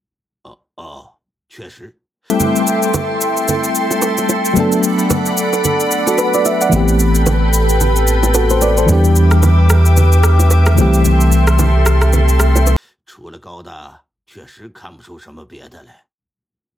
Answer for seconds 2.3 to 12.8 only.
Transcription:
Already playing: G3 A3 C4 E4 A4 E5 G5 C6
2.40 low conga, shaker
2.56 shaker
2.67 shaker
2.83 shaker
2.94 high bongo, low conga, shaker
3.21 shaker
3.37 shaker
3.48 high bongo, low conga, shaker
3.64 shaker
3.75 shaker
3.91 low bongo, shaker
4.02 high bongo, shaker
4.18 low bongo, shaker
4.29 low bongo, shaker
4.45 shaker
4.53 F#3 A3 B3 D5 F#5 B5, low conga, shaker
4.58 D4 A4
4.72 shaker
4.83 shaker
4.99 shaker
5.10 high bongo, low conga, shaker
5.26 shaker
5.37 shaker
5.53 high bongo, shaker
5.64 high bongo, low conga, shaker
5.80 shaker
5.91 shaker
6.07 F#4 A4, low bongo, shaker
6.18 B4, high bongo, shaker
6.34 B4 D5, low bongo, shaker
6.45 E5, low bongo, shaker
6.61 D5 F#5, shaker
6.69 A1 E3 A3 B3 A4 B4 G5 B5, low conga, shaker
6.74 C4 G4
6.88 shaker
7.00 shaker
7.15 shaker
7.26 high bongo, low conga, shaker
7.54 shaker
7.69 shaker
7.81 high bongo, low conga, shaker
7.96 shaker
8.07 shaker
8.23 low bongo, shaker
8.34 F#4 A4, high bongo, shaker
8.50 A4 C5, low bongo, shaker
8.61 B4 D5, low bongo, shaker
8.78 A4 C5, shaker
8.86 E2 E3 G3 B3 B4 E5 D6, low conga, shaker
8.91 D4 G4
9.04 shaker
9.16 shaker
9.31 cross-stick, shaker
9.43 high bongo, low conga, shaker
9.70 cross-stick, shaker
9.86 shaker
9.97 high bongo, low conga, shaker
10.12 shaker
10.23 cross-stick, shaker
10.39 low bongo, shaker
10.51 high bongo, shaker
10.66 cross-stick, low bongo, shaker
10.75 C2 D3 G3 A3 A4 C6, low bongo, shaker
10.80 E3 C4 G4
10.94 shaker
11.05 low conga, shaker
11.21 shaker
11.32 shaker
11.47 cross-stick, shaker
11.59 high bongo, low conga, shaker
11.86 cross-stick, shaker
12.02 cross-stick, shaker
12.13 high bongo, low conga, shaker
12.29 shaker
12.40 cross-stick, shaker
12.56 low bongo, shaker
12.67 high bongo, shaker

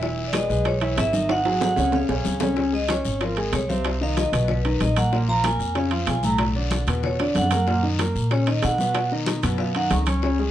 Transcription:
Already playing: E1
0.01 E3 E4 E5, high bongo, high conga, long guiro
0.17 high bongo, high conga
0.27 D5
0.33 G#3 G#4 B4 D#5, high bongo, high conga, high timbale, short guiro
0.49 B1 G#3 G#4 B4, high bongo, short guiro
0.65 C#5, high bongo, high conga, high timbale, long guiro
0.81 E3 E4 E5, high conga, high timbale
0.97 G#1 E3 E4 E5, high bongo, low bongo, high conga, high timbale, short guiro
1.13 D#3 D#4 D#5, high bongo, high conga, short guiro
1.29 F#5, high bongo, high conga, high timbale, long guiro
1.45 F#3 F#4 G#4, high bongo, high conga, high timbale
1.61 F#5, high bongo, high conga, low timbale, short guiro
1.76 C#2 C#3 C#4 C#5, high bongo, high conga, low conga, low timbale, short guiro
1.92 F5, low bongo, high conga, low timbale, long guiro
2.09 B1 C#3 C#4 C#5, low bongo, high conga, low timbale
2.25 C#2, low bongo, high conga, short guiro
2.40 C#3 C#4 C#5, low bongo, high conga, low timbale, short guiro
2.56 C#3 C#4 C#5, high bongo, high conga, long guiro
2.73 G#3 G#4 D#5 G#5, high bongo, high conga
2.88 C#4 C#5 C#6, high bongo, high conga, high timbale, short guiro
3.05 G#1, high bongo, short guiro
3.21 F3 F4 A#4 F5, high bongo, high conga, high timbale, long guiro
3.37 G#3 G#4 G#5, high conga, high timbale
3.53 C2 C#5, high bongo, low bongo, high conga, high timbale, low timbale, short guiro
3.69 C3 C4 C5 F5, high bongo, high conga, short guiro
3.85 high bongo, high conga, high timbale, long guiro
4.01 D#3 D#4 D#5 F5, high bongo, high conga
4.17 D#5, high bongo, high conga, high timbale, short guiro
4.32 B1 B2 B3 B4, high bongo, high conga, low conga, high timbale, short guiro
4.48 B4, high bongo, high conga, low conga, long guiro
4.65 D#3 D#4 D#5, high conga, high timbale
4.80 A#1 D#5, high bongo, low bongo, high conga, high timbale, short guiro
4.96 A#3 A#4 F#5 A#5, high bongo, high conga, high timbale, short guiro
5.12 A#2 A#3 A#4, high bongo, high conga, long guiro
5.28 F3 F4 F5 A#5, high bongo, high conga
5.44 A#3 A#4 G#5 A#5, high bongo, high conga, high timbale, short guiro
5.59 F2, high bongo, short guiro
5.75 C#3 C#4 C#5 F5, high bongo, high conga, high timbale, long guiro
5.91 F3 F4 F5, high conga, high timbale
6.07 B1 G#5, high bongo, low bongo, high conga, high timbale, low timbale, short guiro
6.23 A2 A3 A4 A#5, high bongo, high conga, short guiro
6.38 high bongo, high conga, high timbale, long guiro
6.55 D3 D4 D5, high bongo, high conga
6.71 high bongo, high conga, high timbale, short guiro
6.87 E2 B2 B3 B4, high bongo, high conga, low conga, high timbale, short guiro
7.03 C#5, high bongo, high conga, low conga, long guiro
7.20 D3 D4 D5, high bongo, high conga, high timbale
7.35 F#2 F#5, high conga, high timbale, low timbale, short guiro
7.41 low bongo
7.51 A#3 A#4 A#5, low bongo, high conga, high timbale, short guiro
7.67 A#2 A#3 A#4, high bongo, high conga, long guiro
7.83 D#3 D#4 D#5, high bongo, high conga
7.99 A#3 A#4 A#5, high bongo, high conga, high timbale, short guiro
8.15 A#2, high bongo, short guiro
8.31 C#3 C#4 C#5, high bongo, high conga, high timbale, long guiro
8.47 D#3 D#4 D#5, high conga, high timbale
8.62 B2 F#5, high bongo, low bongo, high conga, high timbale, low timbale, short guiro
8.78 B2 B3 B4, high bongo, high conga, short guiro
8.94 high bongo, high conga, high timbale, long guiro
9.10 D#3 D#4 D#5, high bongo, high conga
9.26 high bongo, high conga, high timbale, short guiro
9.42 F#2 B2 B3 B4, high bongo, high conga, low conga, high timbale, short guiro
9.58 F5, high bongo, high conga, long guiro
9.75 D#3 D#4 D#5 F#5, high conga, high timbale
9.90 C#2 C#6, high bongo, low bongo, high conga, high timbale, low timbale, short guiro
10.06 C#4 C#5 C#6, high bongo, high conga, high timbale, short guiro
10.22 C#3 C#4 C#5, high bongo, high conga, long guiro
10.39 G#3 G#4 G#5, high bongo, high conga

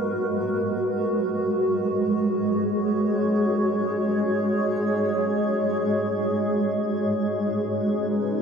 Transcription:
Already playing: G#3 F#4 A#4 B4
1.69 G#4
1.79 C#5
6.97 C#4
7.12 B4
7.62 D#4

